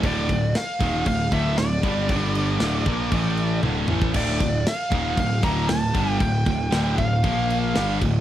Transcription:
<<
  \new Staff \with { instrumentName = "Lead electric guitar" } { \time 4/4 \key d \minor \tempo 4 = 116 d''4 f''4 f''8 e''8 d''4~ | d''2. r4 | d''4 f''4 f''8 bes''8 a''4 | g''4. f''2 r8 | }
  \new Staff \with { instrumentName = "Distorted electric guitar" } { \clef bass \time 4/4 \key d \minor <d, a, d>8 <d, a,>8 r8 <ees, bes, ees>8 <d, a,>8 <d, a, d>8 <d, a,>8 <g, d g>8 | <g, d g>4 <d, a, d>8 <bes, f bes>8 <a, e a>4 <d, a, d>8 <a, e a>8 | <d, a, d>8 <d, a,>8 r8 <ees, bes, ees>8 <d, a,>8 <d, a, d>8 <d, a,>8 <g, d g>8 | <d, a,>8 <d, a,>8 <d, a, d>8 <d, a,>8 <bes, f bes>4 <g, d g>8 <d, a,>8 | }
  \new Staff \with { instrumentName = "Distorted electric guitar" } { \clef bass \time 4/4 \key d \minor <d, a, d>8 <d, a,>8 r8 <ees, bes, ees>8 <d, a,>8 <d, a, d>8 <d, a,>8 <g, d g>8 | <g, d g>4 <d, a, d>8 <bes, f bes>8 <a, e a>4 <d, a, d>8 <a, e a>8 | <d, a, d>8 <d, a,>8 r8 <ees, bes, ees>8 <d, a,>8 <d, a, d>8 <d, a,>8 <g, d g>8 | <d, a,>8 <d, a,>8 <d, a, d>8 <d, a,>8 <bes, f bes>4 <g, d g>8 <d, a,>8 | }
  \new Staff \with { instrumentName = "Distorted electric guitar" } { \clef bass \time 4/4 \key d \minor <d, a, d>8 <d, a,>8 r8 <ees, bes, ees>8 <d, a,>8 <d, a, d>8 <d, a,>8 <g, d g>8 | <g, d g>4 <d, a, d>8 <bes, f bes>8 <a, e a>4 <d, a, d>8 <a, e a>8 | <d, a, d>8 <d, a,>8 r8 <ees, bes, ees>8 <d, a,>8 <d, a, d>8 <d, a,>8 <g, d g>8 | <d, a,>8 <d, a,>8 <d, a, d>8 <d, a,>8 <bes, f bes>4 <g, d g>8 <d, a,>8 | }
  \new Staff \with { instrumentName = "Picked electric bass" } { \clef bass \time 4/4 \key d \minor d,,8 d,,8 r8 ees,,8 d,,8 d,,8 d,,8 g,,8 | g,,4 d,,8 bes,,8 a,,4 d,,8 a,,8 | d,,8 d,,8 r8 ees,,8 d,,8 d,,8 d,,8 g,,8 | d,,8 d,,8 d,,8 d,,8 bes,,4 g,,8 d,,8 | }
  \new DrumStaff \with { instrumentName = "Drums" } \drummode { \time 4/4 <cymc bd>8 <cymc bd>8 <cymc sn>8 <cymc bd>8 <cymc bd>8 <cymc bd>8 <cymc sn>8 <cymc bd>8 | <cymc bd>8 cymc8 <cymc sn>8 <cymc bd>8 <cymc bd>8 cymc8 tommh8 toml16 bd16 | <cymc bd>8 <cymc bd>8 <cymc sn>8 <cymc bd>8 <cymc bd>8 <cymc bd>8 <cymc sn>8 <cymc bd>8 | <cymc bd>8 <cymc bd>8 <cymc sn>8 <cymc bd>8 <cymc bd>8 cymc8 <cymc sn>8 <cymc bd>8 | }
>>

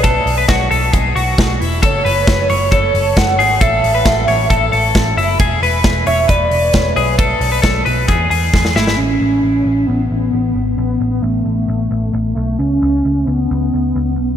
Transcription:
<<
  \new Staff \with { instrumentName = "Clean electric guitar" } { \time 4/4 \key a \major \tempo 4 = 134 a'8. b'16 fis'8 a'8 gis'8 fis'4 e'8 | a'8 b'4 cis''8 a'4. gis'8 | a'8. b'16 a'8 cis''8 a'8 a'4 e'8 | gis'8 b'4 cis''8 b'4. gis'8 |
a'8. b'16 a'8 b'8 gis'8 gis'4 e'8 | r1 | r1 | r1 | }
  \new Staff \with { instrumentName = "Soft synth lead" } { \time 4/4 \key a \major b'8 r2. r8 | cis''2 cis''4 fis''4 | e''2. r4 | r4. e''8 d''4 cis''8 b'8~ |
b'8 r2. a16 a16 | cis'2 b2 | b8. b16 a2~ a8 a16 a16 | cis'4. b2~ b8 | }
  \new Staff \with { instrumentName = "Picked electric bass" } { \clef bass \time 4/4 \key a \major b,,8 b,,8 b,,8 b,,8 b,,8 b,,8 b,,8 e,,8 | fis,,8 fis,,8 fis,,8 fis,,8 fis,,8 fis,,8 fis,,8 gis,,8 | a,,8 a,,8 a,,8 a,,8 a,,8 a,,8 a,,8 fis,,8 | e,,8 e,,8 e,,8 e,,8 e,,8 e,,8 e,,8 b,,8~ |
b,,8 b,,8 b,,8 b,,8 e,8 e,8 e,8 gis,,8 | a,,8 a,,8 a,,8 a,,8 a,,8 a,,8 a,,8 gis,,8 | a,,8 a,,8 a,,8 a,,8 a,,8 a,,8 a,,8 b,,8 | cis,8 cis,8 cis,8 cis,8 cis,8 cis,8 cis,8 b,,8 | }
  \new DrumStaff \with { instrumentName = "Drums" } \drummode { \time 4/4 <hhp bd cymr>8 hho8 <hhp bd cymr sn>8 hho8 <hhp bd cymr>8 hho8 <hhp bd cymr sn>8 hho8 | <hhp bd cymr>8 hho8 <hhp bd cymr sn>8 hho8 <hhp bd cymr>8 hho8 <hhp bd cymr sn>8 hho8 | <hhp bd cymr>8 hho8 <hhp bd cymr sn>8 hho8 <hhp bd cymr>8 hho8 <hhp bd cymr sn>8 hho8 | <hhp bd cymr>8 hho8 <hhp bd cymr sn>8 hho8 <hhp bd cymr>8 hho8 <hhp bd cymr sn>8 hho8 |
<hhp bd cymr>8 hho8 <hhp bd cymr sn>8 hho8 <hhp bd cymr>8 hho8 <bd sn>16 sn16 sn16 sn16 | r4 r4 r4 r4 | r4 r4 r4 r4 | r4 r4 r4 r4 | }
>>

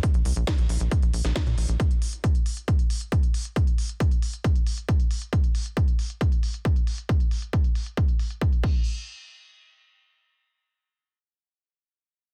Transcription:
<<
  \new Staff \with { instrumentName = "Analog synth bass" } { \clef bass \time 4/4 \key bes \minor \tempo 4 = 136 r16 bes,,16 c,16 bes,,16 r16 bes,,16 bes,,16 bes,,16 r16 bes,,16 bes,,16 bes,,16 r16 bes,16 bes,,16 bes,,16 | r1 | r1 | r1 |
r1 | r1 | r1 | }
  \new DrumStaff \with { instrumentName = "Drums" } \drummode { \time 4/4 <hh bd>16 hh16 hho16 hh16 <hh bd sn>16 hh16 hho16 hh16 <hh bd>16 hh16 hho16 <hh sn>16 <hh bd sn>16 hh16 hho16 hh16 | <hh bd>16 hh16 hho16 hh16 <hh bd>16 hh16 hho16 hh16 <hh bd>16 hh16 hho16 hh16 <hh bd>16 hh16 hho16 hh16 | <hh bd>16 hh16 hho16 hh16 <hh bd>16 hh16 hho16 hh16 <hh bd>16 hh16 hho16 hh16 <hh bd>16 hh16 hho16 hh16 | <hh bd>16 hh16 hho16 hh16 <hh bd>16 hh16 hho16 hh16 <hh bd>16 hh16 hho16 hh16 <hh bd>16 hh16 hho16 hh16 |
<hh bd>16 hh16 hho16 hh16 <hh bd>16 hh16 hho16 hh16 <hh bd>16 hh16 hho16 hh16 <hh bd>16 hh16 <cymc bd>8 | r4 r4 r4 r4 | r4 r4 r4 r4 | }
>>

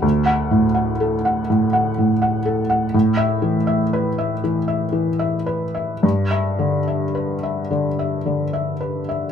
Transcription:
\new Staff \with { instrumentName = "Felt piano" } { \time 4/4 \key g \major \tempo 4 = 79 << { \tuplet 3/2 { r8 fis''4 } r2. | \tuplet 3/2 { r8 e''4 } r2. | \tuplet 3/2 { r8 e''4 } r2. | } \\ { \tuplet 3/2 { d,4 a,8 fis''8 a'8 fis''8 a,8 fis''8 a,8 fis''8 a'8 fis''8 } | \tuplet 3/2 { a,4 e8 e''8 b'8 e''8 e8 e''8 e8 e''8 b'8 e''8 } | \tuplet 3/2 { g,4 d8 e''8 b'8 e''8 d8 e''8 d8 e''8 b'8 e''8 } | } >> }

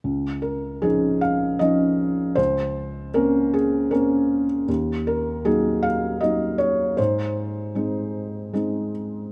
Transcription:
<<
  \new Staff \with { instrumentName = "Felt piano" } { \time 3/4 \key des \major \tempo 4 = 78 r8 bes'8 aes'8 f''8 ees''4 | c''4 bes'8 aes'8 bes'8. r16 | r8 bes'8 aes'8 f''8 ees''8 des''8 | c''2~ c''8 r8 | }
  \new Staff \with { instrumentName = "Felt piano" } { \time 3/4 \key des \major des,4 <f des' ees'>4 <f des' ees'>4 | des,4 <bes c' des'>4 <bes c' des'>4 | ees,4 <ges bes ees'>4 <ges bes ees'>4 | aes,4 <aes c' ees'>4 <aes c' ees'>4 | }
>>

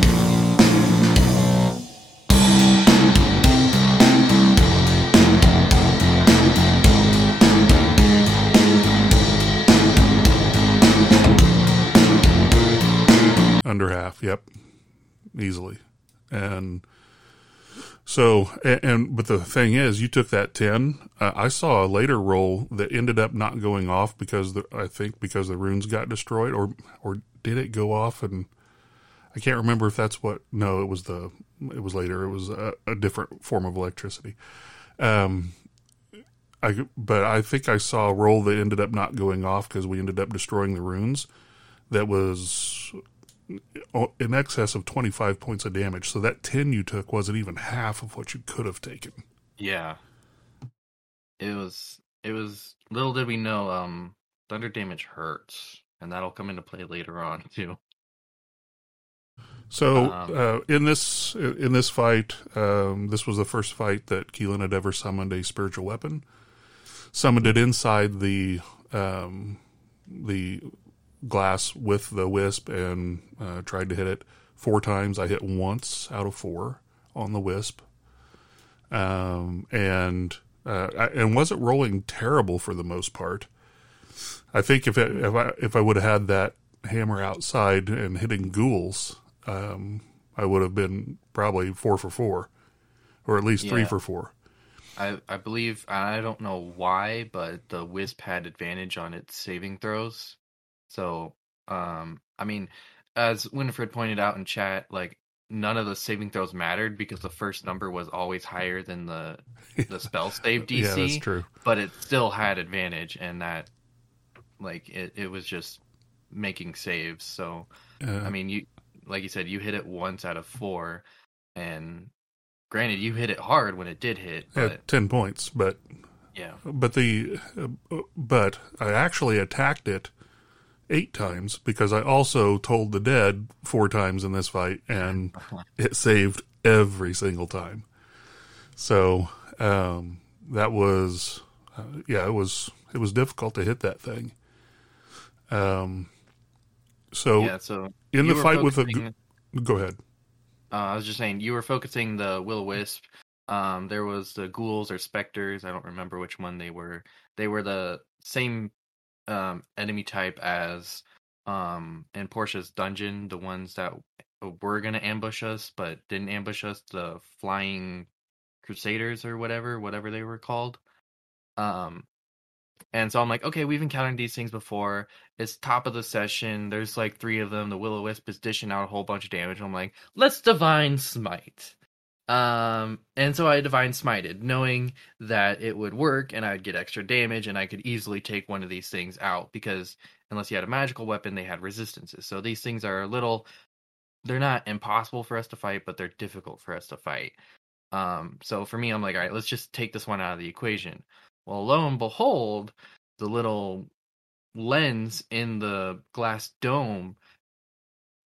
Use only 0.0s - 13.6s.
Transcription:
<<
  \new Staff \with { instrumentName = "Picked electric bass" } { \clef bass \time 4/4 \key c \minor \tempo 4 = 106 bes,,4 bes,,8 bes,,8 b,,4 r4 | c,4 c,8 g,,8 c8 c,8 c8 c,8 | f,,4 f,,8 f,,8 f,,8 f,,8 f,,8 f,,8 | aes,,4 aes,,8 ees,8 aes,8 aes,,8 aes,8 aes,,8 |
aes,,4 aes,,8 aes,,8 aes,,8 aes,,8 aes,,8 aes,,8 | bes,,4 bes,,8 f,,8 bes,8 bes,,8 bes,8 bes,,8 | }
  \new DrumStaff \with { instrumentName = "Drums" } \drummode { \time 4/4 <hho bd>4 <hho sn>8. sn16 <hho bd>4 r4 | <cymc bd>8 cymc8 <cymc sn>8 <cymc bd>8 <cymc bd>8 cymc8 <cymc sn>8 cymc8 | <cymc bd>8 cymc8 <cymc sn>8 <cymc bd>8 <cymc bd>8 cymc8 <cymc sn>8 cymc8 | <cymc bd>8 cymc8 <cymc sn>8 <cymc bd>8 <cymc bd>8 cymc8 <cymc sn>8 cymc8 |
<cymc bd>8 cymc8 <cymc sn>8 <cymc bd>8 <cymc bd>8 cymc8 <cymc sn>8 sn16 tomfh16 | <cymc bd>8 cymc8 <cymc sn>8 <cymc bd>8 <cymc bd>8 cymc8 <cymc sn>8 cymc8 | }
>>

